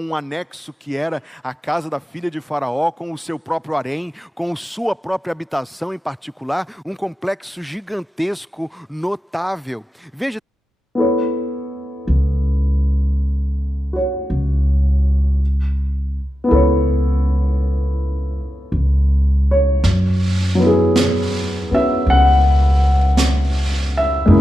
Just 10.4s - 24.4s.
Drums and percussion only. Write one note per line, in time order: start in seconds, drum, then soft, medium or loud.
19.84 brush sweep soft
19.84 snare soft
20.96 brush sweep soft
20.96 snare soft
20.96 hi-hat pedal soft
22.06 brush sweep soft
23.17 brush sweep soft
23.17 snare soft
23.17 hi-hat pedal soft
24.28 brush sweep soft